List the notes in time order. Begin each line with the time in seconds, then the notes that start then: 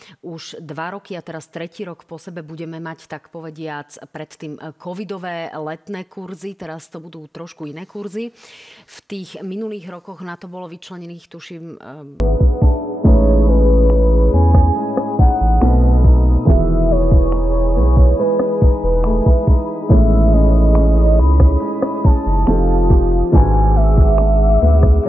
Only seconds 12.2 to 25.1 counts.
Already playing: G#1 G#2 F#3 G#3 D4 F#4 G#4 B4 E5 F#5
12.20 B3
12.40 kick
12.62 D4, kick
13.03 A1 A2 G#3 C#4 D#4 B4 C#5 B5 D#6, kick
13.47 C#4 B4
13.90 D#4, finger snap
14.33 E2 C#4 G#5
14.54 kick, cross-stick
14.76 G#3
14.97 cross-stick
15.19 A1 D#4 F#5, kick
15.40 A1
15.60 B1 B2 A3 C4 D#4 A4 B4 B5, finger snap
16.04 D#4, kick
16.45 E1 D#3 E3 G#3 B3 F#4 G#4 E5 G#5, kick
16.90 B3 C#5
17.11 kick
17.32 D#4, finger snap
17.76 B1 B3
17.97 kick
18.19 G#3 B4
18.39 cross-stick
18.62 E1 D#4, kick
18.83 E1 B4
19.04 A3, finger snap
19.26 B3, kick
19.47 D#4, kick
19.88 A1 A2 D#3 E3 G#3 B3 C#4 C#5 E5 D#6, kick, closed hi-hat
20.11 closed hi-hat
20.33 C#4 D#5, closed hi-hat
20.55 closed hi-hat
20.75 C#4, finger snap, closed hi-hat
20.96 D#4, closed hi-hat
21.19 C#2 C#4 B5, closed hi-hat
21.40 kick, cross-stick, closed hi-hat
21.60 G#3, closed hi-hat
21.82 cross-stick, closed hi-hat
22.04 F#1 C#4 A5, kick, closed hi-hat
22.26 F#1 D#4
22.47 F1 F3 C4 D#4 G4 A4 F5 A5, finger snap, closed hi-hat
22.68 closed hi-hat
22.90 G4, kick
23.12 closed hi-hat
23.31 G#1 G#2 G#3 D4 F#4 G#4 B4 F#5 G#5 D6 E6, kick, closed hi-hat
23.54 closed hi-hat
23.76 B3 E5, closed hi-hat
23.97 kick, closed hi-hat
24.18 D4, finger snap, closed hi-hat
24.40 closed hi-hat
24.62 D2 B3, closed hi-hat
24.83 kick, cross-stick, closed hi-hat
25.04 F#3 D5, closed hi-hat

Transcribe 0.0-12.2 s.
Už dva roky a teraz tretí rok po sebe budeme mať, tak povediac, predtým covidové letné kurzy. Teraz to budú trošku iné kurzy. V tých minulých rokoch na to bolo vyčlenených, tuším,